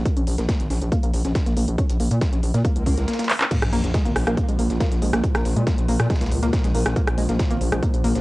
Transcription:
0.06 kick, closed hi-hat
0.17 analog synth bass A#1, synth arpeggio sound C#4, closed hi-hat
0.27 analog synth bass A#1, closed hi-hat, open hi-hat
0.38 analog synth bass A#1, synth arpeggio sound A#3, snare, closed hi-hat
0.49 synth arpeggio sound A#3, kick, snare, closed hi-hat
0.60 analog synth bass G#1, closed hi-hat
0.70 analog synth bass A#1, synth arpeggio sound C#4, snare, closed hi-hat, open hi-hat
0.82 analog synth bass A#1, closed hi-hat
0.92 synth arpeggio sound A#3, kick, closed hi-hat
1.03 analog synth bass A#1, synth arpeggio sound A#3, closed hi-hat
1.14 analog synth bass A#1, closed hi-hat, open hi-hat
1.25 analog synth bass A#1, synth arpeggio sound C#4, snare, closed hi-hat
1.35 kick, snare, closed hi-hat
1.46 analog synth bass A#1, synth arpeggio sound A#3, snare, closed hi-hat
1.57 analog synth bass A#1, synth arpeggio sound A#3, closed hi-hat, open hi-hat
1.68 analog synth bass A#1, closed hi-hat
1.78 synth arpeggio sound C#4, kick, closed hi-hat
1.89 analog synth bass A#1, closed hi-hat
2.00 analog synth bass A#1, synth arpeggio sound A#3, open hi-hat
2.11 analog synth bass A#2, synth arpeggio sound A#3, closed hi-hat
2.21 kick, snare, closed hi-hat
2.33 analog synth bass A#1, synth arpeggio sound C#4, closed hi-hat
2.43 analog synth bass A#1, closed hi-hat, open hi-hat
2.54 analog synth bass A#2, synth arpeggio sound A#3, snare, closed hi-hat
2.65 synth arpeggio sound A#3, kick, closed hi-hat, swell
2.76 analog synth bass C#2, closed hi-hat
2.86 analog synth bass C#2, synth arpeggio sound C#4, kick, closed hi-hat, open hi-hat
2.97 analog synth bass C#2, snare, closed hi-hat
3.08 synth arpeggio sound A#3, snare, closed hi-hat
3.13 snare, closed hi-hat
3.19 synth arpeggio sound A#3, snare, closed hi-hat
3.24 snare, closed hi-hat
3.29 clap, closed hi-hat, open hi-hat
3.41 synth arpeggio sound C#4, snare, clap, closed hi-hat
3.51 synth drone A#2 F3, synth arpeggio sound A#3, kick, closed hi-hat, crash, sub drop
3.62 analog synth bass A#1, cross-stick, closed hi-hat
3.73 analog synth bass A#1, synth arpeggio sound A#3, closed hi-hat, open hi-hat
3.84 analog synth bass A#1, snare, closed hi-hat
3.94 synth arpeggio sound G#3, kick, snare, closed hi-hat
4.05 analog synth bass G#1, synth arpeggio sound A#3, closed hi-hat
4.16 analog synth bass A#1, cross-stick, snare, closed hi-hat, open hi-hat
4.27 analog synth bass A#1, synth arpeggio sound A#3, cross-stick, closed hi-hat
4.37 kick, closed hi-hat
4.48 analog synth bass A#1, synth arpeggio sound G#3, closed hi-hat
4.59 analog synth bass A#1, synth arpeggio sound A#3, closed hi-hat, open hi-hat
4.70 analog synth bass A#1, snare, closed hi-hat
4.80 synth arpeggio sound A#3, kick, snare, closed hi-hat
4.92 analog synth bass A#1, snare, closed hi-hat
5.02 analog synth bass A#1, synth arpeggio sound G#3, closed hi-hat, open hi-hat
5.13 analog synth bass A#1, synth arpeggio sound A#3, cross-stick, snare, closed hi-hat
5.24 kick, closed hi-hat
5.35 analog synth bass A#1, synth arpeggio sound A#3, cross-stick, snare, closed hi-hat
5.45 analog synth bass A#1, snare, closed hi-hat, open hi-hat
5.56 analog synth bass A#2, synth arpeggio sound G#3, closed hi-hat
5.67 synth arpeggio sound A#3, kick, snare, closed hi-hat
5.78 analog synth bass A#1, closed hi-hat
5.88 analog synth bass A#1, synth arpeggio sound A#3, closed hi-hat, open hi-hat
6.00 analog synth bass A#2, cross-stick, snare, closed hi-hat
6.10 synth arpeggio sound G#3, kick, snare, closed hi-hat
6.16 snare, closed hi-hat
6.21 analog synth bass C#2, synth arpeggio sound A#3, snare, closed hi-hat
6.26 snare, closed hi-hat
6.31 analog synth bass C#2, closed hi-hat, open hi-hat
6.43 analog synth bass C#2, synth arpeggio sound A#3, snare, closed hi-hat
6.53 kick, snare, closed hi-hat
6.64 analog synth bass A#1, synth arpeggio sound G#3, snare, closed hi-hat
6.75 analog synth bass A#1, synth arpeggio sound A#3, closed hi-hat, open hi-hat
6.86 analog synth bass A#1, cross-stick, snare, closed hi-hat
6.96 synth arpeggio sound A#3, kick, closed hi-hat
7.07 analog synth bass A#1, cross-stick, closed hi-hat
7.18 analog synth bass A#1, synth arpeggio sound G#3, closed hi-hat, open hi-hat
7.29 analog synth bass A#1, synth arpeggio sound A#3, snare, closed hi-hat
7.39 kick, snare, closed hi-hat
7.51 analog synth bass G#1, synth arpeggio sound A#3, closed hi-hat
7.61 analog synth bass A#1, closed hi-hat, open hi-hat
7.72 analog synth bass A#1, synth arpeggio sound G#3, cross-stick, closed hi-hat
7.83 synth arpeggio sound A#3, kick, closed hi-hat
7.94 analog synth bass A#1, closed hi-hat
8.04 analog synth bass A#1, synth arpeggio sound A#3, closed hi-hat, open hi-hat
8.15 analog synth bass A#1, snare, closed hi-hat

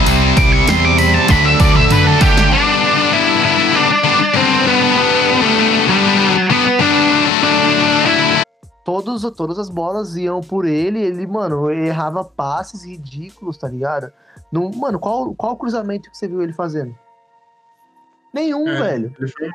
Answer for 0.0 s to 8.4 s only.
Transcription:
Already playing: distorted electric guitar C3 G3 C4 E4
0.07 picked electric bass C2, open hi-hat
0.37 picked electric bass C2, lead electric guitar D6, kick, open hi-hat
0.53 lead electric guitar C#6
0.67 picked electric bass E2, distorted electric guitar C3 G3 C4 E4, lead electric guitar C6, snare, open hi-hat
0.85 lead electric guitar D6
0.98 lead electric guitar B5, open hi-hat
1.14 lead electric guitar A5
1.28 picked electric bass D2, distorted electric guitar D3 F#3 A3 D4, lead electric guitar B5, kick, open hi-hat
1.33 distorted electric guitar D4
1.46 lead electric guitar E5
1.60 picked electric bass D2, lead electric guitar D5, kick, open hi-hat
1.75 lead electric guitar E5, mid tom
1.91 picked electric bass D3, lead electric guitar B4, mid tom, open hi-hat
2.07 lead electric guitar A4
2.21 picked electric bass D3, distorted electric guitar D3 F#3 A3 D4, lead electric guitar G4, kick, open hi-hat
2.37 snare
2.51 distorted electric guitar G2 D3 G3 B3 D4, lead electric guitar D4
2.97 distorted electric guitar G3 B3 D4
3.11 distorted electric guitar G2 D3 G3 B3 D4, lead electric guitar E4
3.42 distorted electric guitar D3 G3 B3 D4, lead electric guitar E4
3.58 distorted electric guitar G3 B3 D4
3.75 lead electric guitar D4
3.89 muted distorted electric guitar stroke
4.04 distorted electric guitar D3 G3 B3 D4
4.20 muted distorted electric guitar stroke
4.34 distorted electric guitar G2 D3 G3 B3 D4, lead electric guitar C4
4.65 distorted electric guitar D3 G3 B3 D4, lead electric guitar B3
4.81 distorted electric guitar G3 B3 D4
4.95 distorted electric guitar G2 D3 G3 B3 D4
5.41 distorted electric guitar G3 B3 D4, lead electric guitar A3
5.56 distorted electric guitar G2 D3 G3 B3 D4
5.88 distorted electric guitar D3 G3 B3 D4, lead electric guitar G3
6.03 distorted electric guitar G3 B3 D4
6.29 lead electric guitar F#3
6.35 muted distorted electric guitar stroke
6.50 distorted electric guitar D3 G3 B3 D4, lead electric guitar B3
6.65 muted distorted electric guitar stroke
6.79 distorted electric guitar G2 D3 G3 B3 D4, lead electric guitar D4
7.10 distorted electric guitar D3 F#3 A3 D4
7.26 distorted electric guitar F#3 A3 D4
7.42 distorted electric guitar D3 F#3 A3 D4, lead electric guitar D4
7.88 distorted electric guitar F#3 A3 D4
8.03 distorted electric guitar D3 F#3 A3 D4, lead electric guitar E4
8.33 distorted electric guitar D3 F#3 A3 D4

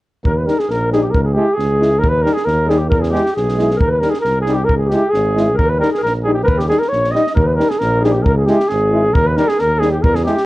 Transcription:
0.24 tuba D#2, flugelhorn A#4, clarinet A#4, kick
0.37 flugelhorn B4, clarinet B4
0.46 trombone G3, euphonium D#4, clarinet A#4, flugelhorn A#4, snare
0.57 clarinet G#4, flugelhorn G#4, snare
0.68 tuba A#1, clarinet A#4, flugelhorn A#4, snare
0.92 trombone G3, euphonium D#4, flugelhorn G#4, clarinet G#4, snare
1.02 clarinet G4, flugelhorn G4
1.10 tuba C#2, flugelhorn A#4, clarinet A#4, kick
1.23 flugelhorn G#4 A#4, clarinet A#4
1.33 trombone G#3, flugelhorn G4, clarinet G4
1.38 euphonium E4
1.54 tuba C#2, flugelhorn G#4, clarinet G#4
1.60 snare
1.80 trombone G#3, euphonium E4, snare
1.99 tuba D#2, flugelhorn A#4, clarinet A#4
2.04 kick
2.09 flugelhorn B4, clarinet B4
2.21 trombone G3, clarinet A#4, flugelhorn A#4
2.26 euphonium D#4, snare
2.33 clarinet G#4, flugelhorn G#4, snare
2.45 tuba D#2, clarinet A#4, flugelhorn A#4, snare
2.66 trombone G3, euphonium D#4, clarinet G#4, flugelhorn G#4
2.70 snare
2.77 clarinet G4, flugelhorn G4
2.90 tuba E2, clarinet A#4, flugelhorn A#4, kick
3.00 clarinet G#4, flugelhorn G#4, snare
3.10 trombone G#3, clarinet G4, flugelhorn G4
3.15 euphonium E4, snare
3.26 snare
3.32 clarinet G#4
3.37 tuba B1, flugelhorn G#4, snare
3.48 snare
3.57 trombone G#3, euphonium E4, snare
3.71 snare
3.76 clarinet A#4, flugelhorn A#4
3.80 tuba D#2, kick
3.87 clarinet B4
3.91 flugelhorn B4
3.98 trombone G3, clarinet A#4, flugelhorn A#4
4.02 euphonium D#4, snare
4.10 flugelhorn G#4, clarinet G#4, snare
4.20 flugelhorn A#4, clarinet A#4
4.25 tuba C2, snare
4.41 flugelhorn G#4, clarinet G#4
4.46 trombone G3, euphonium D#4, snare
4.53 clarinet G4, flugelhorn G4
4.64 flugelhorn A#4, clarinet A#4
4.69 tuba C#2, kick
4.76 clarinet G#4, flugelhorn G#4
4.86 clarinet G4, flugelhorn G4
4.91 trombone G#3, euphonium E4, snare
5.08 clarinet G#4, flugelhorn G#4
5.14 tuba G#1, snare
5.35 trombone G#3, euphonium E4, snare
5.54 tuba D#2, clarinet A#4, flugelhorn A#4
5.59 kick
5.66 clarinet B4, flugelhorn B4
5.77 trombone G3, clarinet A#4, flugelhorn A#4
5.83 euphonium D#4, snare
5.87 clarinet G#4
5.92 flugelhorn G#4, snare
5.98 clarinet A#4
6.03 tuba A#1, flugelhorn A#4, snare
6.24 trombone G3, euphonium D#4, flugelhorn G#4, clarinet G#4
6.34 flugelhorn G4, clarinet G4
6.43 flugelhorn A#4 B4, clarinet A#4 B4
6.47 tuba D#2, kick
6.57 flugelhorn G4, clarinet G4, snare
6.68 trombone G3, euphonium D#4, flugelhorn G#4, clarinet G#4, snare
6.79 flugelhorn A#4, clarinet A#4, snare
6.89 tuba A#1, flugelhorn C#5, clarinet C#5, snare
7.04 snare
7.11 trombone G3, flugelhorn D#5, clarinet D#5
7.15 euphonium D#4, snare
7.27 snare
7.34 tuba D#2, clarinet A#4, flugelhorn A#4, kick
7.44 clarinet B4, flugelhorn B4
7.56 trombone G3, flugelhorn A#4, clarinet A#4
7.60 euphonium D#4, snare
7.69 clarinet G#4, flugelhorn G#4, snare
7.79 tuba A#1, flugelhorn A#4, clarinet A#4, snare
8.01 trombone G3, euphonium D#4, clarinet G#4, snare
8.05 flugelhorn G#4
8.12 clarinet G4, flugelhorn G4
8.22 tuba C#2, clarinet A#4, flugelhorn A#4, kick
8.34 clarinet G#4, flugelhorn G#4
8.46 trombone G#3, euphonium E4, clarinet G4, flugelhorn G4, snare
8.60 snare
8.68 tuba G#1, flugelhorn G#4, clarinet G#4, snare
8.92 trombone G#3, euphonium E4
9.13 tuba D#2, clarinet A#4, flugelhorn A#4, kick
9.25 clarinet B4, flugelhorn B4
9.36 trombone G3, euphonium D#4, clarinet A#4, flugelhorn A#4, snare
9.47 clarinet G#4, flugelhorn G#4, snare
9.57 tuba D#2, clarinet A#4, flugelhorn A#4, snare
9.79 trombone G3, euphonium D#4, flugelhorn G#4, clarinet G#4, snare
9.91 clarinet G4, flugelhorn G4
10.02 tuba E2, clarinet A#4, flugelhorn A#4, kick
10.13 clarinet G#4, flugelhorn G#4, snare
10.24 trombone G#3, euphonium E4, clarinet G4, flugelhorn G4, snare
10.38 snare

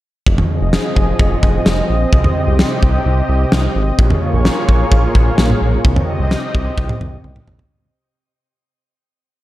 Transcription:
0.27 analog synth bass F1, analog synth pad F3 C4 G#4 D#5, kick
0.38 mid tom
0.61 analog synth bass F1
0.73 snare
0.96 analog synth bass F1, kick
1.19 analog synth bass F1, kick
1.43 analog synth bass F1, kick
1.66 analog synth bass F1, snare
1.89 analog synth bass A#1
2.13 analog synth bass C2, analog synth pad C3 G4, kick
2.24 mid tom
2.48 analog synth bass C2
2.59 snare
2.83 analog synth bass C2, kick
3.06 analog synth bass C2
3.29 analog synth bass C2
3.52 analog synth bass C2, snare
3.75 analog synth bass G#1
3.99 analog synth bass A#1, analog synth pad A#3 F4 G#4 C#5, kick
4.10 mid tom
4.34 analog synth bass A#1
4.45 snare
4.69 analog synth bass A#1, kick
4.92 analog synth bass A#1, kick
5.15 analog synth bass A#1, kick
5.38 analog synth bass A#1, snare
5.50 mid tom
5.61 analog synth bass A#1
5.85 analog synth bass C2, analog synth pad C3 C4 G4 D#5, kick
5.96 mid tom
6.20 analog synth bass C2
6.31 snare
6.55 analog synth bass C2, kick
6.78 analog synth bass C2, kick
6.89 mid tom
7.01 analog synth bass C2, mid tom
7.24 analog synth bass C2, high tom
7.36 mid tom
7.47 analog synth bass A#1, mid tom
7.59 floor tom

